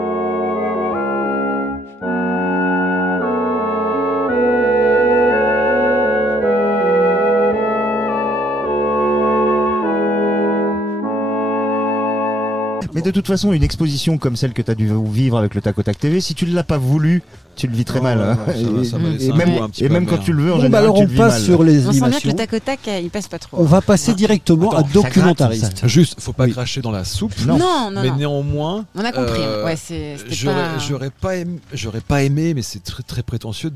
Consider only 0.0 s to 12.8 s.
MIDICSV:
0, 0, Header, 1, 6, 480
1, 0, Start_track
1, 0, Key_signature, 3, "major"
1, 0, Tempo, 722022
1, 1343, Tempo, 782269
1, 1344, Time_signature, 6, 3, 24, 8
1, 2303, Tempo, 700117
1, 3743, Tempo, 738916
1, 5663, Tempo, 792602
1, 6623, Tempo, 818554
1, 8138, End_track
2, 0, Start_track
2, 0, Title_t, "Flute"
2, 0, Program_c, 0, 73
2, 0, Note_on_c, 0, 78, 41
2, 610, Note_on_c, 0, 80, 36
2, 620, Note_off_c, 0, 78, 0
2, 1160, Note_off_c, 0, 80, 0
2, 1338, Note_on_c, 0, 81, 39
2, 2047, Note_off_c, 0, 81, 0
2, 2073, Note_on_c, 0, 81, 38
2, 2773, Note_off_c, 0, 81, 0
2, 2790, Note_on_c, 0, 81, 48
2, 4055, Note_off_c, 0, 81, 0
2, 4220, Note_on_c, 0, 80, 50
2, 4948, Note_on_c, 0, 81, 45
2, 4958, Note_off_c, 0, 80, 0
2, 5669, Note_off_c, 0, 81, 0
2, 5674, Note_on_c, 0, 81, 44
2, 6403, Note_on_c, 0, 80, 39
2, 6412, Note_off_c, 0, 81, 0
2, 6932, Note_off_c, 0, 80, 0
2, 7098, Note_on_c, 0, 81, 41
2, 8138, Note_off_c, 0, 81, 0
2, 8138, End_track
3, 0, Start_track
3, 0, Title_t, "Oboe"
3, 0, Program_c, 1, 68
3, 0, Note_on_c, 1, 73, 38
3, 625, Note_on_c, 1, 77, 41
3, 635, Note_off_c, 1, 73, 0
3, 1168, Note_off_c, 1, 77, 0
3, 1342, Note_on_c, 1, 78, 40
3, 2086, Note_on_c, 1, 73, 43
3, 2095, Note_off_c, 1, 78, 0
3, 2782, Note_off_c, 1, 73, 0
3, 2786, Note_on_c, 1, 78, 52
3, 4197, Note_off_c, 1, 78, 0
3, 4235, Note_on_c, 1, 76, 45
3, 4929, Note_off_c, 1, 76, 0
3, 4944, Note_on_c, 1, 76, 49
3, 5301, Note_on_c, 1, 74, 48
3, 5310, Note_off_c, 1, 76, 0
3, 5672, Note_on_c, 1, 73, 48
3, 5681, Note_off_c, 1, 74, 0
3, 6385, Note_on_c, 1, 71, 44
3, 6394, Note_off_c, 1, 73, 0
3, 6923, Note_off_c, 1, 71, 0
3, 7103, Note_on_c, 1, 73, 41
3, 8138, Note_off_c, 1, 73, 0
3, 8138, End_track
4, 0, Start_track
4, 0, Title_t, "Clarinet"
4, 0, Program_c, 2, 71
4, 0, Note_on_c, 2, 66, 55
4, 367, Note_on_c, 2, 68, 58
4, 377, Note_off_c, 2, 66, 0
4, 498, Note_on_c, 2, 66, 48
4, 508, Note_off_c, 2, 68, 0
4, 609, Note_on_c, 2, 65, 55
4, 619, Note_off_c, 2, 66, 0
4, 850, Note_on_c, 2, 61, 51
4, 860, Note_off_c, 2, 65, 0
4, 1168, Note_off_c, 2, 61, 0
4, 1321, Note_on_c, 2, 59, 55
4, 1559, Note_on_c, 2, 61, 56
4, 1569, Note_off_c, 2, 59, 0
4, 2061, Note_on_c, 2, 69, 69
4, 2070, Note_off_c, 2, 61, 0
4, 2789, Note_on_c, 2, 71, 76
4, 2799, Note_off_c, 2, 69, 0
4, 3492, Note_on_c, 2, 73, 73
4, 3502, Note_off_c, 2, 71, 0
4, 4209, Note_off_c, 2, 73, 0
4, 4213, Note_on_c, 2, 71, 76
4, 4933, Note_on_c, 2, 69, 65
4, 4943, Note_off_c, 2, 71, 0
4, 5172, Note_off_c, 2, 69, 0
4, 5650, Note_on_c, 2, 66, 70
4, 6378, Note_on_c, 2, 64, 66
4, 6387, Note_off_c, 2, 66, 0
4, 7085, Note_off_c, 2, 64, 0
4, 7089, Note_on_c, 2, 61, 56
4, 8138, Note_off_c, 2, 61, 0
4, 8138, End_track
5, 0, Start_track
5, 0, Title_t, "French horn"
5, 0, Program_c, 3, 60
5, 0, Note_on_c, 3, 57, 47
5, 620, Note_on_c, 3, 56, 45
5, 630, Note_off_c, 3, 57, 0
5, 1165, Note_off_c, 3, 56, 0
5, 1347, Note_on_c, 3, 54, 51
5, 2051, Note_off_c, 3, 54, 0
5, 2067, Note_on_c, 3, 59, 51
5, 2308, Note_on_c, 3, 57, 44
5, 2318, Note_off_c, 3, 59, 0
5, 2545, Note_on_c, 3, 61, 54
5, 2556, Note_off_c, 3, 57, 0
5, 2787, Note_on_c, 3, 59, 55
5, 2797, Note_off_c, 3, 61, 0
5, 3022, Note_on_c, 3, 57, 51
5, 3033, Note_off_c, 3, 59, 0
5, 3257, Note_off_c, 3, 57, 0
5, 3261, Note_on_c, 3, 59, 47
5, 3493, Note_on_c, 3, 57, 53
5, 3503, Note_off_c, 3, 59, 0
5, 3739, Note_on_c, 3, 59, 51
5, 3749, Note_off_c, 3, 57, 0
5, 3980, Note_on_c, 3, 57, 50
5, 3990, Note_off_c, 3, 59, 0
5, 4223, Note_on_c, 3, 56, 52
5, 4233, Note_off_c, 3, 57, 0
5, 4471, Note_on_c, 3, 54, 45
5, 4481, Note_off_c, 3, 56, 0
5, 4707, Note_on_c, 3, 56, 46
5, 4717, Note_off_c, 3, 54, 0
5, 4943, Note_on_c, 3, 57, 57
5, 4953, Note_off_c, 3, 56, 0
5, 5482, Note_off_c, 3, 57, 0
5, 5659, Note_on_c, 3, 57, 59
5, 6393, Note_on_c, 3, 56, 50
5, 6402, Note_off_c, 3, 57, 0
5, 7106, Note_on_c, 3, 57, 44
5, 7115, Note_off_c, 3, 56, 0
5, 8138, Note_off_c, 3, 57, 0
5, 8138, End_track
6, 0, Start_track
6, 0, Title_t, "Bassoon"
6, 0, Program_c, 4, 70
6, 0, Note_on_c, 4, 42, 43
6, 619, Note_on_c, 4, 37, 43
6, 629, Note_off_c, 4, 42, 0
6, 1164, Note_off_c, 4, 37, 0
6, 1343, Note_on_c, 4, 42, 45
6, 2761, Note_off_c, 4, 42, 0
6, 2791, Note_on_c, 4, 38, 53
6, 4200, Note_off_c, 4, 38, 0
6, 4221, Note_on_c, 4, 40, 50
6, 4922, Note_off_c, 4, 40, 0
6, 4938, Note_on_c, 4, 37, 54
6, 5667, Note_on_c, 4, 38, 48
6, 5676, Note_off_c, 4, 37, 0
6, 6275, Note_off_c, 4, 38, 0
6, 6378, Note_on_c, 4, 40, 45
6, 6909, Note_off_c, 4, 40, 0
6, 7097, Note_on_c, 4, 45, 43
6, 8138, Note_off_c, 4, 45, 0
6, 8138, End_track
0, 0, End_of_file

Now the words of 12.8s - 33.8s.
Mais de toute façon, une exposition comme celle que tu as dû vivre avec le Tac au Tac TV, si tu ne l'as pas voulu, tu le vis très Non, mal. hein. ouais, ça va, ça m'a Et- même- Et quand tu le veux, en Bon, bah général, alors on passe sur les On sent bien que le tac au tac, euh, il passe pas trop. On va passer directement Attends, à documentariste. ça. Juste, faut pas Oui. cracher dans la soupe. Non. Non, non, mais néanmoins, On a compris. euh, ouais, c'est. c'était J'aurais pas- j'aurais pas, aimé, j'aurais pas aimé, mais c'est très, très prétentieux de